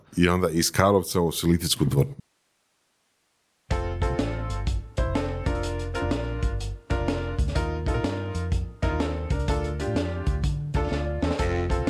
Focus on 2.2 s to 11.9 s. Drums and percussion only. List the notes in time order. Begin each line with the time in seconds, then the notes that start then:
3.71 kick, closed hi-hat
4.02 kick, closed hi-hat
4.19 snare, closed hi-hat
4.50 closed hi-hat
4.67 kick, closed hi-hat
4.97 kick, closed hi-hat
5.15 snare, closed hi-hat
5.46 kick, closed hi-hat
5.55 closed hi-hat
5.63 closed hi-hat
5.79 closed hi-hat
5.95 closed hi-hat
6.11 snare, closed hi-hat
6.43 kick, closed hi-hat
6.60 closed hi-hat
6.90 kick, snare, closed hi-hat
7.08 snare, closed hi-hat
7.39 kick, closed hi-hat
7.48 snare, closed hi-hat
7.56 kick, closed hi-hat
7.86 kick, closed hi-hat
8.04 snare, closed hi-hat
8.35 closed hi-hat
8.52 kick, closed hi-hat
8.83 kick, snare, closed hi-hat
9.00 snare, closed hi-hat
9.30 kick, closed hi-hat
9.39 closed hi-hat
9.48 kick, closed hi-hat
9.64 closed hi-hat
9.80 closed hi-hat
9.96 snare, closed hi-hat
10.26 kick, closed hi-hat
10.44 kick, closed hi-hat
10.74 kick, snare, closed hi-hat
10.92 snare
11.22 snare
11.31 snare
11.39 kick, closed hi-hat
11.70 kick, closed hi-hat